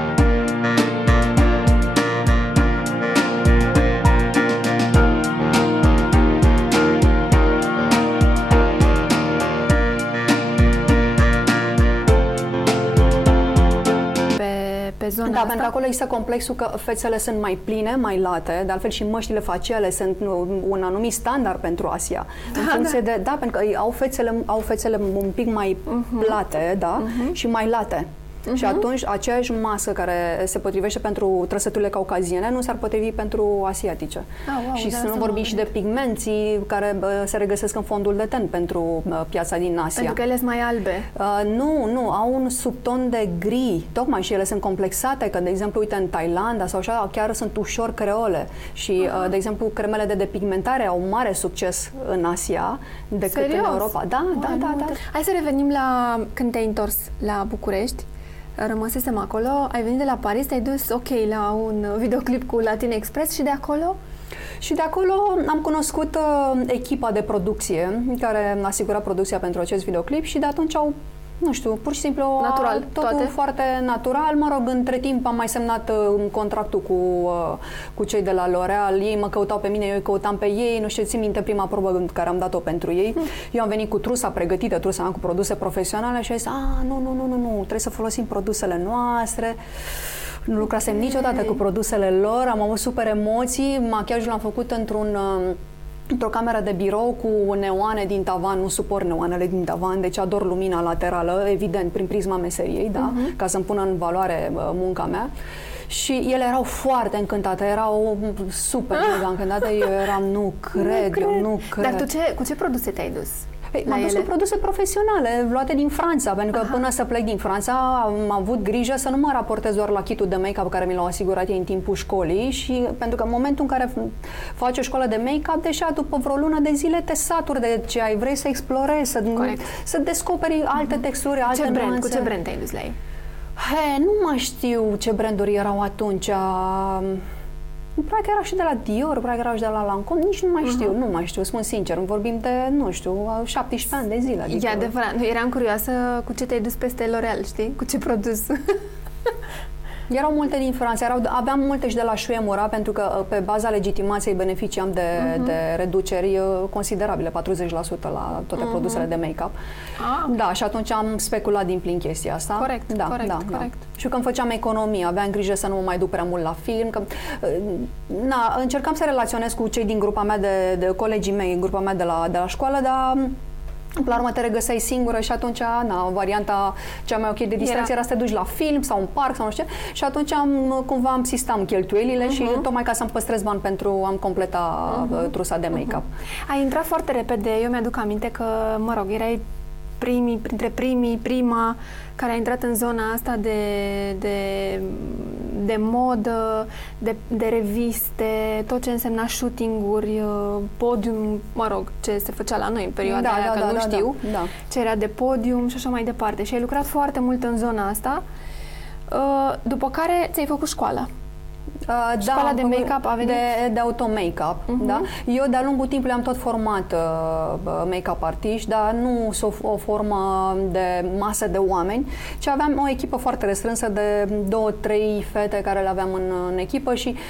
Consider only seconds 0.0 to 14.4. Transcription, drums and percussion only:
0.18 kick medium
0.18 closed hi-hat medium
0.48 closed hi-hat medium
0.78 snare loud
0.78 clap medium
0.78 closed hi-hat medium
1.07 kick medium
1.07 closed hi-hat medium
1.22 snare soft
1.22 closed hi-hat soft
1.37 kick medium
1.37 closed hi-hat medium
1.67 kick medium
1.67 closed hi-hat medium
1.82 closed hi-hat soft
1.96 snare loud
1.96 clap medium
1.96 closed hi-hat medium
2.27 kick medium
2.27 closed hi-hat medium
2.56 kick loud
2.56 closed hi-hat medium
2.86 closed hi-hat medium
3.16 snare loud
3.16 clap medium
3.16 closed hi-hat medium
3.45 kick medium
3.45 closed hi-hat medium
3.61 snare soft
3.61 closed hi-hat soft
3.75 kick medium
3.75 closed hi-hat medium
4.05 kick medium
4.05 closed hi-hat medium
4.19 closed hi-hat soft
4.34 snare soft
4.34 closed hi-hat medium
4.49 snare medium
4.64 snare medium
4.64 closed hi-hat medium
4.79 snare medium
4.94 kick loud
4.94 closed hi-hat medium
5.24 closed hi-hat medium
5.54 snare loud
5.54 clap medium
5.54 closed hi-hat medium
5.83 kick medium
5.83 closed hi-hat medium
5.98 snare soft
5.98 closed hi-hat soft
6.13 kick medium
6.13 closed hi-hat medium
6.42 kick medium
6.42 closed hi-hat medium
6.58 closed hi-hat soft
6.72 snare medium
6.72 clap medium
6.72 closed hi-hat medium
7.02 kick medium
7.02 closed hi-hat medium
7.32 kick loud
7.32 closed hi-hat medium
7.62 closed hi-hat medium
7.91 snare loud
7.91 clap medium
7.91 closed hi-hat medium
8.21 kick medium
8.21 closed hi-hat medium
8.36 snare soft
8.36 closed hi-hat soft
8.51 kick medium
8.51 closed hi-hat medium
8.80 kick medium
8.80 closed hi-hat medium
8.96 closed hi-hat soft
9.10 snare loud
9.10 clap medium
9.10 closed hi-hat medium
9.40 closed hi-hat medium
9.70 kick loud
9.70 closed hi-hat medium
9.99 closed hi-hat medium
10.28 snare loud
10.28 clap medium
10.28 closed hi-hat medium
10.58 kick medium
10.58 closed hi-hat medium
10.73 snare soft
10.73 closed hi-hat soft
10.88 kick medium
10.88 closed hi-hat medium
11.18 kick medium
11.18 closed hi-hat medium
11.33 closed hi-hat soft
11.47 snare loud
11.47 clap medium
11.47 closed hi-hat medium
11.78 kick medium
11.78 closed hi-hat medium
12.08 kick medium
12.08 closed hi-hat medium
12.38 closed hi-hat medium
12.67 snare loud
12.67 clap medium
12.67 closed hi-hat medium
12.97 kick medium
12.97 closed hi-hat medium
13.11 snare soft
13.11 closed hi-hat soft
13.26 kick medium
13.26 closed hi-hat medium
13.56 kick medium
13.56 closed hi-hat medium
13.71 closed hi-hat soft
13.85 snare medium
13.85 closed hi-hat medium
14.16 snare medium
14.16 closed hi-hat medium
14.30 snare medium

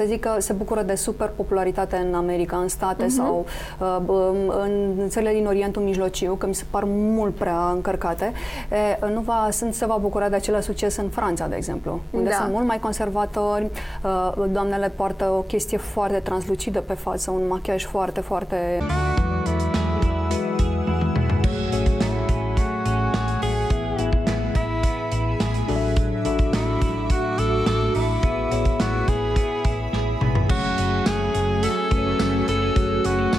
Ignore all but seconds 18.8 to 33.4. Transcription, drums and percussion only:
18.89 open hi-hat medium
19.17 kick loud
19.17 closed hi-hat medium
19.46 closed hi-hat medium
19.60 closed hi-hat medium
19.74 snare loud
19.74 closed hi-hat medium
20.02 kick medium
20.02 closed hi-hat medium
20.31 closed hi-hat loud
20.59 kick medium
20.59 closed hi-hat medium
20.87 high tom soft
21.01 mid tom medium
21.16 mid tom medium
21.30 floor tom medium
21.44 kick loud
21.44 crash medium
21.72 closed hi-hat medium
21.86 kick medium
21.86 closed hi-hat medium
22.00 snare loud
22.00 closed hi-hat medium
22.29 kick medium
22.29 closed hi-hat medium
22.57 kick medium
22.57 closed hi-hat loud
22.86 closed hi-hat medium
23.14 snare loud
23.14 closed hi-hat medium
23.28 closed hi-hat soft
23.42 open hi-hat medium
23.70 kick loud
23.70 closed hi-hat medium
23.99 closed hi-hat medium
24.13 kick medium
24.27 snare loud
24.27 closed hi-hat medium
24.55 kick medium
24.55 closed hi-hat medium
24.83 kick medium
24.83 closed hi-hat loud
25.12 closed hi-hat medium
25.40 snare loud
25.40 closed hi-hat medium
25.54 closed hi-hat soft
25.68 open hi-hat medium
25.96 kick loud
25.96 closed hi-hat medium
26.25 closed hi-hat medium
26.39 kick medium
26.39 closed hi-hat medium
26.53 snare loud
26.53 closed hi-hat medium
26.81 kick medium
26.81 closed hi-hat medium
27.10 kick medium
27.10 closed hi-hat loud
27.38 closed hi-hat medium
27.66 snare loud
27.66 closed hi-hat medium
27.95 open hi-hat medium
28.23 kick loud
28.23 closed hi-hat medium
28.51 closed hi-hat medium
28.65 kick medium
28.65 closed hi-hat medium
28.80 snare loud
28.80 closed hi-hat medium
29.08 kick medium
29.08 closed hi-hat medium
29.36 kick medium
29.36 closed hi-hat loud
29.64 kick loud
29.64 closed hi-hat medium
29.93 snare medium
30.21 mid tom medium
30.35 floor tom medium
30.49 kick loud
30.49 crash medium
30.78 closed hi-hat medium
31.06 snare loud
31.06 closed hi-hat medium
31.06 tambourine medium
31.34 closed hi-hat medium
31.63 closed hi-hat loud
31.91 kick medium
31.91 closed hi-hat medium
32.19 snare loud
32.19 closed hi-hat medium
32.19 tambourine medium
32.48 closed hi-hat medium
32.76 kick loud
32.76 closed hi-hat medium
33.04 closed hi-hat medium
33.33 snare loud
33.33 closed hi-hat medium
33.33 tambourine medium

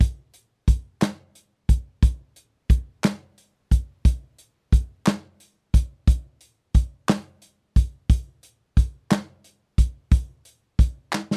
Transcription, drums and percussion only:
0.01 kick loud
0.01 closed hi-hat medium
0.34 closed hi-hat soft
0.68 kick medium
0.68 closed hi-hat medium
1.02 snare medium
1.02 clap medium
1.02 closed hi-hat medium
1.35 closed hi-hat soft
1.69 kick medium
1.69 closed hi-hat medium
2.03 kick loud
2.03 closed hi-hat medium
2.36 closed hi-hat soft
2.70 kick medium
2.70 closed hi-hat medium
3.04 snare medium
3.04 clap medium
3.04 closed hi-hat medium
3.38 closed hi-hat soft
3.71 kick medium
3.71 closed hi-hat medium
4.05 kick loud
4.05 closed hi-hat medium
4.39 closed hi-hat soft
4.72 kick medium
4.72 closed hi-hat medium
5.07 snare medium
5.07 clap medium
5.07 closed hi-hat medium
5.40 closed hi-hat soft
5.74 kick medium
5.74 closed hi-hat medium
6.07 kick loud
6.07 closed hi-hat medium
6.41 closed hi-hat soft
6.74 kick medium
6.74 closed hi-hat medium
7.09 snare loud
7.09 clap medium
7.09 closed hi-hat medium
7.42 closed hi-hat soft
7.76 kick medium
7.76 closed hi-hat medium
8.10 kick loud
8.10 closed hi-hat loud
8.43 closed hi-hat soft
8.77 kick medium
8.77 closed hi-hat medium
9.11 snare loud
9.11 clap medium
9.11 closed hi-hat medium
9.44 closed hi-hat soft
9.78 kick medium
9.78 closed hi-hat medium
10.12 kick loud
10.12 closed hi-hat medium
10.45 closed hi-hat soft
10.79 kick medium
10.79 closed hi-hat medium
11.13 snare soft
11.13 clap medium
11.31 snare medium

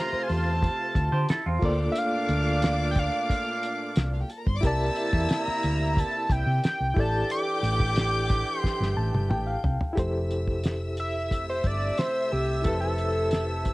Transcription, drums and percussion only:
0.29 open hi-hat medium
0.63 kick medium
0.63 closed hi-hat medium
0.95 kick medium
0.95 closed hi-hat medium
1.29 snare loud
1.29 closed hi-hat medium
1.63 kick loud
1.63 crash medium
1.96 closed hi-hat loud
2.29 closed hi-hat medium
2.62 snare loud
2.62 closed hi-hat loud
2.96 kick loud
2.96 snare soft
2.96 closed hi-hat medium
3.30 kick medium
3.30 closed hi-hat medium
3.63 closed hi-hat medium
3.96 snare loud
3.96 closed hi-hat loud
4.30 closed hi-hat medium
4.47 kick loud
4.63 kick loud
4.63 closed hi-hat loud
4.96 closed hi-hat medium
5.13 kick medium
5.29 snare loud
5.29 closed hi-hat medium
5.63 closed hi-hat medium
5.97 kick medium
5.97 closed hi-hat medium
6.30 kick loud
6.30 closed hi-hat medium
6.64 snare loud
6.64 closed hi-hat loud
6.97 kick loud
6.97 open hi-hat soft
7.30 closed hi-hat loud
7.64 closed hi-hat medium
7.80 kick medium
7.96 snare loud
7.96 closed hi-hat loud
8.30 kick loud
8.30 snare soft
8.30 closed hi-hat medium
8.64 kick medium
8.64 snare medium
8.82 snare medium
9.14 high tom medium
9.31 mid tom loud
9.64 floor tom loud
9.81 floor tom loud
9.97 kick loud
9.97 closed hi-hat loud
10.31 closed hi-hat medium
10.47 kick medium
10.64 snare loud
10.64 closed hi-hat medium
10.97 closed hi-hat medium
11.31 kick medium
11.31 closed hi-hat medium
11.64 kick medium
11.64 closed hi-hat medium
11.98 snare loud
11.98 closed hi-hat medium
12.31 open hi-hat soft
12.64 kick loud
12.64 closed hi-hat loud
12.98 closed hi-hat medium
13.31 snare loud
13.31 closed hi-hat medium
13.65 kick medium
13.65 closed hi-hat medium

